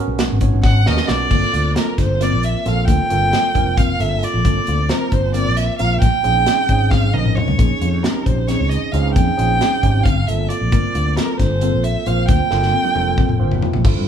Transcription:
Already playing: B3 C#4 F#4 A#4
0.08 B1
0.19 C#4, snare, closed hi-hat
0.31 G#1
0.41 B3 C#4 D#4 F#4 C#5, kick, closed hi-hat
0.54 G#1
0.63 C#4 F#5, kick, snare
0.86 D#2 B3 C#4 F#4 A#4 D#5, snare
0.97 snare
1.08 B1 F4 D5, snare
1.31 G1 A#3 C4 F4 A4, kick, crash
1.53 D2 F4, closed hi-hat
1.76 A#3 C4 F4 A4 A#4, snare, closed hi-hat
1.98 G1 D4 C5, kick, snare, closed hi-hat
2.21 A#3 C4 F4 A#4 D5, snare, closed hi-hat
2.32 A#1
2.43 E5, closed hi-hat
2.55 muted fretless electric bass stroke
2.65 A#1 A#3 C4 F4 A4 F5, closed hi-hat
2.88 D2 A#3 G5, kick, closed hi-hat
3.00 muted fretless electric bass stroke
3.10 G1 A#3 C4 F4 A4, closed hi-hat
3.33 C4, snare, closed hi-hat
3.55 F1 A#3 C4 D4 F4 A#4, kick, closed hi-hat
3.77 C4 F5, kick, closed hi-hat
4.00 G1 A#3 C4 F4 A4 E5, closed hi-hat
4.23 F4 D5, closed hi-hat
4.34 A#1
4.45 G1 A#3 C4 F4 A4, kick, closed hi-hat
4.67 D2 F4, closed hi-hat
4.89 A#3 C4 F4 A#4 C5, snare, closed hi-hat
5.12 G1 D4 C5, kick, closed hi-hat
5.34 A#3 C4 F4 A#4 D5, closed hi-hat
5.47 A#1
5.56 E5, snare, closed hi-hat
5.69 muted fretless electric bass stroke
5.78 A#1 A#3 C4 F4 A#4 F5, closed hi-hat
6.01 A#1 A#3 G5, kick, closed hi-hat
6.13 muted fretless electric bass stroke
6.23 A#1 C4 C#4 D#4 F4 G#4, closed hi-hat
6.46 C4, snare, closed hi-hat
6.68 G#1 C4 C#4 D#4 G#4, kick, closed hi-hat
6.90 C4 F5, kick, snare
7.03 high tom
7.13 A#1 C4 C#4 D#4 A#4 D#5, mid tom
7.25 mid tom
7.35 F4 C#5, floor tom
7.48 C#2, floor tom
7.58 A#1 A#3 C#4 D#4 G#4, kick, closed hi-hat
7.81 F2 F4, closed hi-hat
8.03 C4 C#4 D#4 G4 A#4, snare, closed hi-hat
8.25 A#1 C#4 C5, kick, closed hi-hat
8.48 C4 C#4 D#4 G#4 C#5, snare, closed hi-hat
8.60 C#2
8.70 D#5, closed hi-hat
8.92 C#2 C4 C#4 D#4 F4 G#4 F5, closed hi-hat
9.14 F2 A#3 G5, kick, closed hi-hat
9.27 muted fretless electric bass stroke
9.37 A#1 C4 C#4 D#4 F4 G#4, closed hi-hat
9.61 C4, snare, closed hi-hat
9.82 G#1 C4 C#4 D#4 G4, kick, closed hi-hat
10.03 G1 C4 F5, kick, closed hi-hat
10.27 G1 A#3 C4 F4 A4 E5, closed hi-hat
10.49 F4 D5, closed hi-hat
10.61 A#1
10.72 G1 A#3 C4 F4 A#4, kick, closed hi-hat
10.95 D2 F4, closed hi-hat
11.16 A#3 C4 F4 A4 A#4, snare, closed hi-hat
11.38 G1 D4 C5, kick, snare, closed hi-hat
11.61 A#3 C4 F4 A4, closed hi-hat
11.73 A#1
11.84 E5, closed hi-hat
11.95 muted fretless electric bass stroke
12.06 A#1 A#3 C4 F4 C5 F5, closed hi-hat
12.28 D2 A#3 G5, kick, closed hi-hat
12.40 muted fretless electric bass stroke
12.50 G1 A#3 C4 F4 A4, snare
12.63 snare
12.74 C4
12.84 high tom
12.95 F1 A#3 C4 D4 F4 A4, high tom
13.17 C4, kick, mid tom
13.29 mid tom
13.39 G1 A#3 C4 F4 C5 G5
13.52 floor tom
13.62 F4, floor tom
13.73 A#1, floor tom
13.84 G1 A3 C4 E4 F4 A4, kick, crash
13.97 G2

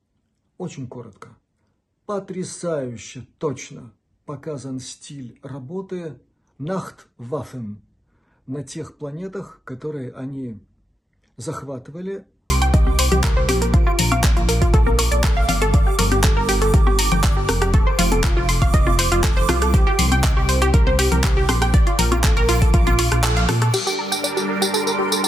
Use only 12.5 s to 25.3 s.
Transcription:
Already playing: C2 D6
12.62 G5, closed hi-hat, high woodblock
12.74 C2 D#5, kick, closed hi-hat
12.87 G4, high conga
12.99 C5, open hi-hat, high woodblock
13.12 C2 G4, closed hi-hat, low conga
13.24 A#4, kick, clap, closed hi-hat, high woodblock
13.37 C5
13.49 A#1 G4, open hi-hat, high conga, high woodblock
13.62 A#4, closed hi-hat
13.74 F4, kick, closed hi-hat
13.87 F4, high woodblock
13.99 A#1 A#5, open hi-hat, low conga
14.12 F5, closed hi-hat, high conga, high woodblock
14.24 D5, kick, clap, closed hi-hat
14.37 A#1 F4, closed hi-hat, high woodblock
14.49 A#4, open hi-hat
14.62 F4, kick, closed hi-hat
14.74 A#1 A4, kick, closed hi-hat, high woodblock
14.87 A#4, high conga
14.99 A#4, open hi-hat, high woodblock
15.12 A#1 D5, closed hi-hat
15.24 A4, kick, clap, closed hi-hat, high woodblock
15.37 F5
15.49 G1 F5, open hi-hat, high conga, low conga
15.62 A4, closed hi-hat, high woodblock
15.74 D5, kick, closed hi-hat, high woodblock
15.87 G4
15.99 G1 A#4, open hi-hat, low conga, high woodblock
16.12 G4, closed hi-hat, high conga
16.24 A4, kick, clap, closed hi-hat, high woodblock
16.37 G1 A#4
16.49 G4, open hi-hat
16.62 A4, closed hi-hat, high woodblock
16.74 G1 G4, kick, closed hi-hat
16.87 G4, high conga, high woodblock
16.99 A#5, open hi-hat
17.12 G1 G5, closed hi-hat, low conga, high woodblock
17.24 D5, kick, clap, closed hi-hat
17.37 G4
17.49 F1 A#4, cross-stick, open hi-hat, high conga, high woodblock
17.62 G4, cross-stick, closed hi-hat
17.74 A4, kick, closed hi-hat, high woodblock
17.87 C5
17.99 F1 F4, open hi-hat, low conga, high woodblock
18.12 A4, closed hi-hat, high conga
18.24 F4, kick, clap, closed hi-hat
18.37 F1 F4, high woodblock
18.49 C6, open hi-hat
18.62 F5, kick, closed hi-hat, high woodblock
18.74 F1 D#5, kick, closed hi-hat
18.87 F4, high conga, high woodblock
18.99 C5, open hi-hat
19.12 F1 F4, closed hi-hat
19.24 A4, kick, clap, closed hi-hat, high woodblock
19.37 C5
19.49 C2 F4, cross-stick, open hi-hat, high conga, low conga, high woodblock
19.62 A4, cross-stick, closed hi-hat
19.74 G4, kick, closed hi-hat, high woodblock
19.87 G4
19.99 C2 C6, open hi-hat, low conga
20.12 G5, closed hi-hat, high conga, high woodblock
20.24 D#5, kick, clap, closed hi-hat
20.37 C2 G4, high woodblock
20.49 C5, open hi-hat
20.62 G4, closed hi-hat, high woodblock
20.74 C2 A#4, kick, closed hi-hat
20.87 C5, high conga
20.99 G4, open hi-hat, high woodblock
21.12 C2 A#4, closed hi-hat, low conga
21.24 G4, kick, clap, closed hi-hat, high woodblock
21.37 G4
21.49 A#1 C6, cross-stick, open hi-hat, high conga, high woodblock
21.62 G5, cross-stick, closed hi-hat
21.74 D5, kick, closed hi-hat
21.87 F4, closed hi-hat, high woodblock
21.99 A#1 A#4, open hi-hat, low conga
22.12 F4, closed hi-hat, high conga, high woodblock
22.24 A4, kick, clap, closed hi-hat
22.37 A#1 A#4, closed hi-hat, high woodblock
22.49 F4, open hi-hat
22.62 A4, kick, closed hi-hat
22.74 A#1 F4, kick, closed hi-hat, high woodblock
22.87 F4, closed hi-hat, high conga
22.99 F4, open hi-hat, high woodblock
23.12 A#1 F4, cross-stick, closed hi-hat
23.24 A4, clap, closed hi-hat, high woodblock
23.37 F5, closed hi-hat
23.49 A#2 A4, cross-stick, open hi-hat, high conga, low conga
23.62 A4, cross-stick, closed hi-hat, high woodblock
23.74 G3 D4 G4 A4 A#4 C6, crash, tambourine
23.87 G4, tambourine
23.99 A#5
24.12 G5, tambourine
24.24 D5, tambourine
24.37 G4, tambourine
24.49 A#4
24.62 G4, tambourine
24.74 A4, tambourine
24.87 A#4, tambourine
24.99 G4
25.12 A4, tambourine
25.24 G4, tambourine

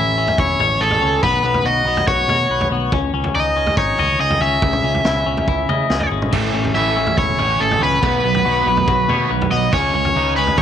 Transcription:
Already playing: A1 A3 C#4 E4 E5
0.18 C#4
0.28 floor tom
0.38 E1 E4 C#5, kick
0.59 A1 C#5, floor tom
0.80 A1 G#4 A4
0.91 floor tom
1.01 C#2 C#4
1.23 B1 B3 B4, kick, floor tom
1.43 B1 B3
1.54 floor tom
1.64 B1 F#4 D#5
1.85 B1 B3
1.97 floor tom
2.07 B1 F#4 C#5, kick
2.28 B2 C#5, floor tom
2.49 B1 B4
2.61 floor tom
2.71 B1 B3
2.92 C#2 C#4, kick, floor tom
3.13 C#2 C#4
3.24 floor tom
3.35 C#2 D#4 D#5
3.56 C#4
3.66 floor tom
3.77 G#1 D#4 C#5, kick
3.98 C#2 D#5, floor tom
4.19 C#2 G#4 D#5
4.30 floor tom
4.40 C#2 C#4 E5
4.62 C#2 C#3, kick, floor tom
4.73 mid tom
4.83 C#2 C#4
4.94 floor tom
5.05 C#2 E4, snare, mid tom
5.26 C#2 C#4
5.37 floor tom
5.47 C#2 E4, kick
5.69 C#3 D#5, floor tom
5.90 C#2 G#4, snare
6.01 floor tom
6.11 G#1 C#4
6.22 mid tom
6.32 A1 A2 E3 A3, kick, floor tom, crash
6.53 A1 A2 E3 C#4
6.64 floor tom
6.75 A1 A2 E3 A3 E4 E5
6.97 A2 E3 C#4
7.07 floor tom
7.17 E1 A2 E3 E4 C#5, kick
7.38 A1 A2 E3 A3 C#5, floor tom
7.60 A1 A2 E3 G#4 A4
7.71 floor tom
7.80 C#2 A2 E3 C#4 B4
8.02 B1 B2 F#3 B3, kick, floor tom
8.24 B1 B2 F#3 B3
8.35 floor tom
8.45 B1 B2 F#3 B3 F#4
8.66 B1 B2 F#3 B3
8.77 floor tom
8.87 B1 B2 F#3 F#4, kick
9.08 B2 F#3 B3 C#5, floor tom
9.30 B1 B2 F#3 B4
9.42 floor tom
9.51 B1 B2 F#3 B3 D#5
9.71 C#2 C#3 G#3 C#4 C#5, kick, floor tom
9.94 C#2 C#3 G#3 C#4
10.05 floor tom
10.15 C#2 C#3 G#3 C#4 D#4
10.36 C#3 G#3 C#4 B4
10.47 floor tom
10.57 G#1 C#3 G#3 D#4 C#5, kick

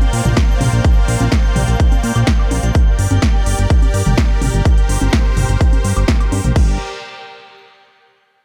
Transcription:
Already playing: A#3 A#4 C5 D5 F5 G5 G6
0.01 closed hi-hat, high conga
0.13 A#2, open hi-hat
0.25 A#1, closed hi-hat, mid tom
0.37 kick, snare, closed hi-hat
0.61 A#1, open hi-hat, mid tom, high conga
0.73 A#1, closed hi-hat
0.84 kick, closed hi-hat
1.08 A#1, open hi-hat
1.20 A#1, closed hi-hat, high conga
1.32 kick, snare, closed hi-hat
1.56 A#1, open hi-hat, mid tom
1.68 A#1, closed hi-hat
1.80 kick, closed hi-hat
1.92 closed hi-hat, high conga
2.03 A#2, open hi-hat
2.16 A#1, closed hi-hat, high woodblock
2.27 kick, snare, closed hi-hat
2.40 high woodblock
2.51 A#1, open hi-hat, high conga
2.63 A#1, closed hi-hat
2.75 G4 A#4 D5, kick, closed hi-hat
2.99 G1, open hi-hat
3.11 G1, closed hi-hat, high conga
3.22 kick, snare, closed hi-hat
3.46 G1, open hi-hat
3.58 G1, closed hi-hat
3.70 kick, closed hi-hat
3.82 closed hi-hat, high conga
3.94 G2, open hi-hat
4.06 G1, closed hi-hat, mid tom
4.18 kick, snare, closed hi-hat
4.41 G1, open hi-hat, mid tom, high conga
4.54 G1, closed hi-hat
4.65 C5, kick, closed hi-hat
4.78 closed hi-hat
4.89 G1, open hi-hat
5.01 G1, closed hi-hat, high conga
5.13 kick, snare, closed hi-hat
5.37 G1, open hi-hat, mid tom
5.49 G1, closed hi-hat
5.61 kick, closed hi-hat
5.73 closed hi-hat, high conga
5.84 G2, open hi-hat
5.97 G1, closed hi-hat, high woodblock
6.08 kick, snare, closed hi-hat
6.20 closed hi-hat, high woodblock
6.32 G2, open hi-hat, high conga
6.44 A#1, closed hi-hat, mid tom
6.56 G1 G4 A#4 D5, kick, crash

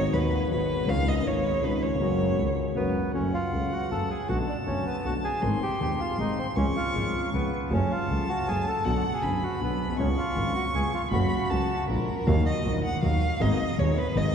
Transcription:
Already playing: G#1 G#2 D#3 G#3 B3 F#4 C#5
0.12 D#1 D#2 D#3 G#3 B3 F#4 B4
0.49 G#1 G#2 D#3 G#3 B3 F#4 B4
0.85 C#2 C#3 D#3 G#3 C#4 F5
0.90 F4
1.08 D#5
1.22 G#1 G#2 D#3 G#3 C#4 F4
1.27 C#5
1.61 C#2 C#3 D#3 G#3 C#4 F4 B4
1.83 C#5
1.99 F#1 F#2 C#3 F#3 G#3 A#3 F#4
2.37 C#2 C#3 G#3 A#3
2.41 F#4
2.75 F#1 F#2 C#3 F#3 G#3 B3 F#4 A#4
3.14 F#1 F#2 C#3 F#3 A3 C#4 F#4 F#5
3.34 F4
3.52 C#2 C#3 F#3 A3 F#4
3.72 F#4
3.91 F#1 F#2 C#3 F#3 A3 F#4 A4
4.10 G#4
4.28 B1 B2 D3 A3 B3 F#4 A5
4.49 D4
4.67 F#1 F#2 D3 A3 B3 C#4 F#4
4.86 B3
5.05 B1 B2 D3 A3 B3 F#4
5.24 G#4
5.42 G#1 G#2 D#3 G#3 C4 G#4 C6
5.63 G4
5.80 D#1 D#2 D#3 G#3 C4 G4 G#4
6.00 F4
6.18 G#1 G#2 D#3 G#3 C4 D#4 G#4
6.39 C4
6.56 C#2 C#3 F3 G#3 C#4 G#4 C#6
6.76 F4
6.94 G#1 G#2 F3 G#3 C#4 G#4
7.33 C#2 C#3 F3 G#3 B3 C#4 G#4
7.70 F#1 F#2 F#3 A3 C#4 G#4 A5
7.91 F4
8.09 C#2 C#3 F#3 A3 C#4 G#4
8.29 F#4
8.47 F#1 F#2 F#3 A3 C#4 G#4
8.68 A4
8.85 B1 B2 D3 F#3 B3 F#4 F#5
9.14 G#4
9.23 F#1 F#2 D3 F#3 B3 F#4 B5
9.43 F#4
9.61 B1 B2 D3 F#3 B3 F#4
9.80 B1
9.85 A#1
9.90 B1
9.94 C2 C#3 C#6
9.98 C#2 G#3 B3 C#4 F4
10.18 F4
10.36 G#1 G#2 C#3 G#3 B3 F4
10.55 F#4
10.74 C#2 C#3 G#3 B3 F4 G#4
10.94 F4
11.11 F#1 F#2 C#3 F#3 A3 F#4 B5
11.50 C#2 C#3 F#3 A3 F#4 A5
11.88 A#1 A#2 D3 G#3 A#3 F4 A#4
12.27 D#2 D#3 F#3 A#3 F#4 F5
12.46 D#5
12.66 A#1 A#2 D#3 F#3 A#3 F#4
12.85 F#5
13.02 D#2 D#3 F#3 A#3 F#4 F5
13.40 G#1 G#2 D#3 G#3 B3 G#4 D#5
13.78 D#1 D#2 D#3 G#3 B3 G#4 C#5
13.98 B4
14.15 G#1 G#2 D#3 G#3 B3 G#4 D#5

